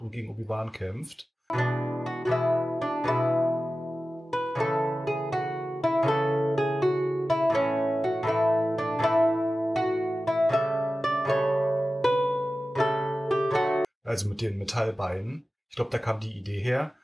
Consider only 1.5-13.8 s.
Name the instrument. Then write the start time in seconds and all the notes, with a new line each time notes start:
lute
1.53 B2 E3 G#3
1.58 D4
2.06 F#4
2.25 B2 E3 F#4
2.30 G#3 E4
2.82 D4
3.04 B2 E3 G#3 E4
4.33 B4
4.55 C#3 E3 A3
4.60 A4
5.07 G#4
5.32 F#4
5.84 E4
6.03 C#3 E3 A3
6.08 A4
6.58 G#4
6.82 F#4
7.30 E4
7.50 A2 E3 A3
7.55 C#4
8.04 F#4
8.23 A2 E3 A3
8.28 E4
8.78 D4
8.99 A2 E3 A3
9.03 E4
9.76 F#4
10.27 E4
10.49 C#3 G3 A3
10.53 E5
11.04 D5
11.25 C#3 G3 A3
11.29 C#5
12.04 B4
12.75 C#3 G3 A3
12.80 A4
13.31 G4
13.51 D3 F#3 A3
13.55 F#4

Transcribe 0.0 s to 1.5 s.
und gegen Obi-Wan kämpft.